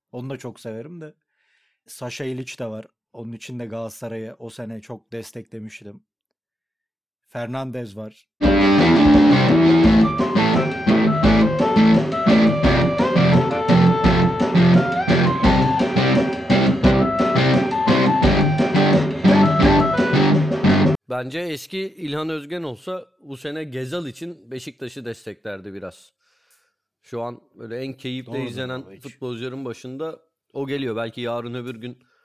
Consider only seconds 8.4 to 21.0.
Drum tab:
CC |----------------|----------------|----------------|----------------|
RD |x-x-x-x-x-x-x---|x-x-x-x-x-x-x-x-|x-x-x-x-x-x-x-x-|x-x-x-x-x-x-x-x-|
SD |o---o---o---o-o-|o---o---o---o---|o---o---o---o---|o---o---o---o---|
BD |o------oo-------|o---------------|o---------------|o---------------|

CC |----------------|x---------------|----------------|----------------|
RD |x-x-x-x-x-x-x-x-|--x-x-x-x-x-x-x-|x-x-x-x-x-x-x-x-|x-x-x-x-x-x-x-x-|
SD |o---o---o---o---|o---o---o---o---|o---o---o---o---|o---o---o---o---|
BD |o---------------|o---------------|o---------------|o---------------|

CC |----------------|
RD |x-x-x-x---------|
SD |o---o---o-o-o-o-|
BD |o---------------|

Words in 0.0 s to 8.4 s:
Onu da çok severim de. Sasha İliç de var. Onun için de Galatasaray'ı o sene çok desteklemiştim. Fernandez var.